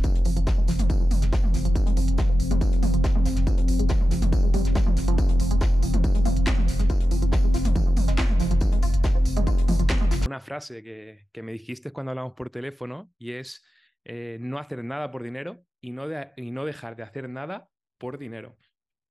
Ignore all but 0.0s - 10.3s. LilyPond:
<<
  \new Staff \with { instrumentName = "Ambient pad" } { \clef bass \time 4/4 \key f \minor \tempo 4 = 140 <f c'>1~ | <f c'>1~ | <f c'>1~ | <f c'>1~ |
<f c'>1~ | <f c'>1 | }
  \new Staff \with { instrumentName = "Synth arpeggio sound" } { \clef bass \time 4/4 \key f \minor f16 r16 f16 f16 r16 aes16 f16 r16 f16 f16 r16 aes16 f16 r16 f16 f16 | r16 aes16 f16 r16 f16 f16 r16 aes16 f16 r16 f16 f16 r16 aes16 f16 r16 | f16 f16 r16 aes16 f16 r16 f16 f16 r16 aes16 g16 r16 g16 f16 r16 f16 | f16 f16 r16 aes16 f'16 r16 f16 f16 r16 aes16 f'16 r16 f16 f16 r16 aes16 |
f'16 r16 f16 f16 r16 aes16 f'16 r16 f16 f16 r16 aes16 f'16 r16 f16 f16 | r16 aes16 f'16 r16 f16 f16 r16 aes16 f'16 r16 f16 f16 r16 aes16 f'16 r16 | }
  \new Staff \with { instrumentName = "Sub bass" } { \clef bass \time 4/4 \key f \minor r8 f,,16 f,,16 r8 f,,16 f,,16 r8 f,,16 f,,16 r8 f,,16 f,,16 | r8 f,,16 f,,16 r8 f,,16 f,,16 r8 f,,16 f,,16 r8 f,,16 f,,16 | r8 f,,16 f,,16 r8 f,,16 f,,16 r8 f,,16 f,,16 r8 f,,16 f,,16 | r8 f,,16 f,,16 r8 f,,16 f,,16 r8 f,,16 f,,16 r8 f,,16 f,,16 |
r8 f,,16 f,,16 r8 f,,16 f,,16 r8 f,,16 f,,16 r8 f,,16 f,,16 | r8 f,,16 f,,16 r8 f,,16 f,,16 r8 f,,16 f,,16 r8 f,,16 f,,16 | }
  \new DrumStaff \with { instrumentName = "Drums" } \drummode { \time 4/4 <hh bd tamb>16 hh16 <hho tamb>16 hh16 <hh bd sn tamb>8 <hho sn tamb>16 <hh toml>16 <hh bd tamb>8 <hho tamb toml>16 <hh sn>16 <hh bd sn tamb>16 toml16 <hho sn tamb>16 hh16 | <hh bd tamb>16 hh16 <hho tamb>16 hh16 <hh bd sn tamb>8 <hho tamb>16 <hh toml>16 <hh bd tamb>16 hh16 <hho tamb toml>16 hh16 <hh bd sn tamb>16 toml16 <hho sn tamb>16 <hh sn>16 | <hh bd tamb>16 hh16 <hho tamb>16 hh16 <hh bd sn tamb>16 toml16 <hho sn tamb>16 <hh toml>16 <hh bd tamb>8 <hho tamb toml>16 <hh sn>16 <hh bd sn tamb>16 toml16 <hho sn tamb>16 hh16 | <hh bd tamb>16 hh16 <hho tamb>16 hh16 <hh bd sn tamb>8 <hho tamb>16 <hh toml>16 <hh bd tamb>16 hh16 <hho tamb toml>16 hh16 <hh bd sn tamb>16 toml16 <hho sn tamb>16 <hh sn>16 |
<hh bd tamb>16 hh16 <hho tamb>16 hh16 <hh bd sn tamb>8 <hho sn tamb>16 <hh toml>16 <hh bd tamb>8 <hho tamb toml>16 <hh sn>16 <hh bd sn tamb>16 toml16 <hho sn tamb>16 hh16 | <hh bd tamb>16 hh16 <hho tamb>16 hh16 <hh bd sn tamb>8 <hho tamb>16 <hh toml>16 <hh bd tamb>16 hh16 <hho tamb toml>16 hh16 <hh bd sn tamb>16 toml16 <hho sn tamb>16 <hh sn tamb>16 | }
>>